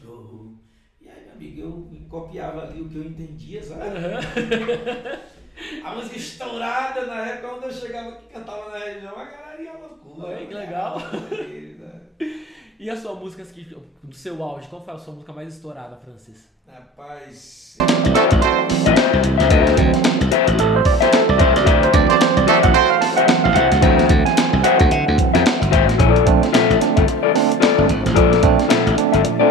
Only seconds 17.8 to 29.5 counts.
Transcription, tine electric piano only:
17.80 18.11 E3 medium
17.80 18.11 F#3 medium
17.80 18.12 C4 medium
17.80 19.09 D5 medium
18.69 18.94 E3 soft
18.69 18.94 F#3 soft
18.69 18.94 C4 medium
19.77 20.15 E3 medium
19.77 20.15 F#3 medium
19.77 20.16 C4 medium
20.60 20.74 A4 medium
20.76 20.87 C5 medium
20.86 20.93 D5 medium
21.03 21.14 C5 medium
21.14 21.30 A4 medium
21.30 21.41 D5 medium
21.41 21.57 C5 medium
21.57 21.84 D5 medium
21.84 21.95 C5 medium
21.94 22.71 E3 medium
21.94 22.71 F#3 medium
21.94 22.71 C4 medium
21.94 22.09 D5 loud
22.11 22.22 D5 medium
22.21 22.38 C5 medium
22.37 22.65 D5 medium
22.63 22.92 F#5 loud
22.90 23.02 F5 loud
23.01 23.09 A5 medium
23.17 23.45 F#5 loud
23.27 23.52 E3 medium
23.27 23.52 F#3 soft
23.27 23.52 C4 medium
23.44 23.56 F5 loud
23.54 24.28 F#5 loud
23.82 24.59 E3 medium
23.82 24.60 F#3 medium
23.82 24.60 C4 medium
24.25 24.65 G#5 medium
24.64 25.95 F#5 medium
25.18 25.42 E3 soft
25.18 25.43 F#3 soft
25.18 25.43 C4 medium
26.00 26.15 A#2 medium
26.00 26.15 F3 medium
26.26 26.42 A3 medium
26.26 26.42 C4 medium
26.26 26.42 D4 loud
26.43 26.47 C4 soft
26.43 26.47 D4 soft
26.54 26.70 A#2 medium
26.54 26.70 F3 medium
26.81 26.97 A3 medium
26.81 26.96 C4 medium
26.81 26.96 D4 medium
26.97 27.01 C4 soft
26.97 27.01 D4 soft
27.35 27.51 A3 medium
27.35 27.51 C4 medium
27.35 27.51 D4 medium
27.78 27.89 A3 medium
27.78 27.89 C4 medium
27.78 27.89 D4 medium
28.05 28.15 A#2 medium
28.05 28.15 F3 medium
28.17 28.32 A#2 medium
28.17 28.32 F3 medium
28.43 28.59 A3 loud
28.43 28.59 C4 medium
28.43 28.59 D4 loud
28.60 28.64 C4 soft
28.60 28.64 D4 soft
28.70 28.86 A#2 medium
28.70 28.86 F3 medium
28.98 29.14 A3 medium
28.98 29.13 C4 medium
28.98 29.13 D4 medium
29.14 29.18 C4 soft
29.14 29.18 D4 soft
29.25 29.41 A#2 medium
29.25 29.41 F3 medium
29.40 29.51 A3 medium
29.40 29.50 C4 medium
29.40 29.50 D4 medium

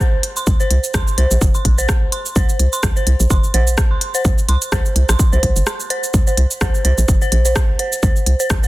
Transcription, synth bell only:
0.37 0.42 C6 medium
0.60 0.62 C5 medium
0.94 1.01 C6 medium
1.18 1.21 C5 medium
1.55 1.60 C6 medium
1.78 1.80 C5 medium
2.12 2.19 C6 medium
2.36 2.39 C5 medium
2.73 2.78 C6 medium
2.96 2.99 C5 medium
3.30 3.37 C6 medium
3.54 3.57 C5 medium
3.91 3.96 C6 medium
4.14 4.17 C5 medium
4.49 4.55 C6 medium
4.72 4.75 C5 medium
5.09 5.14 C6 medium
5.33 5.35 C5 medium
5.67 5.74 C6 medium
5.90 5.93 C5 medium
6.27 6.29 C5 medium
6.61 6.64 C5 medium
6.85 6.88 C5 medium
7.22 7.24 C5 medium
7.45 7.47 C5 medium
7.79 7.82 C5 medium
8.03 8.06 C5 medium
8.40 8.42 C5 medium
8.63 8.66 C5 medium

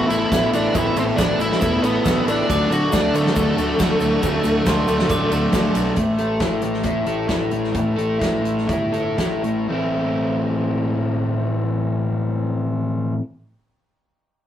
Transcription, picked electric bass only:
0.09 0.24 A1 medium
0.31 0.46 A1 medium
0.53 0.67 A1 medium
0.75 0.89 A1 medium
0.96 1.11 A1 loud
1.18 1.33 A1 medium
1.39 1.54 A1 medium
1.62 1.76 E1 medium
1.83 1.98 A1 medium
2.05 2.20 A1 loud
2.26 2.41 A1 loud
2.50 2.64 D2 loud
2.71 2.85 D3 medium
2.93 3.07 D2 medium
3.14 3.28 D3 medium
3.36 3.51 D2 loud
3.58 3.72 D2 loud
3.80 3.94 D2 medium
4.01 4.15 D2 medium
4.23 4.37 D2 medium
4.45 4.59 D2 medium
4.67 4.81 D2 medium
4.88 5.02 D2 medium
5.10 5.24 A1 medium
5.31 5.45 D2 medium
5.53 5.67 D2 medium
5.76 5.90 B1 medium
5.97 6.17 A1 medium
6.19 6.39 A1 medium
6.40 6.61 A1 medium
6.62 6.83 A1 medium
6.84 7.05 A1 medium
7.06 7.27 A1 medium
7.29 7.50 A1 medium
7.52 7.74 A1 medium
7.75 7.96 A1 medium
7.98 8.20 A1 medium
8.21 8.66 A1 medium
8.69 9.15 G1 medium
9.18 9.66 A1 medium
9.68 13.12 A1 medium

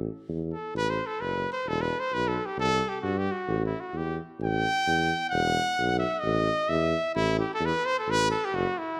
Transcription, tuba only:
0.29 0.54 E2 medium
0.74 0.99 A1 loud
1.20 1.45 F#1 medium
1.66 1.91 E1 loud
2.13 2.38 B1 loud
2.57 2.83 C2 loud
3.03 3.28 G2 loud
3.48 3.74 A1 loud
3.93 4.19 E2 medium
4.40 4.65 A1 loud
4.87 5.12 E2 loud
5.32 5.58 E1 loud
5.79 6.04 B1 loud
6.23 6.49 A1 loud
6.69 6.95 E2 loud
7.16 7.41 A1 loud
7.60 7.73 E2 loud
8.07 8.33 A1 loud
8.53 8.66 F#1 loud

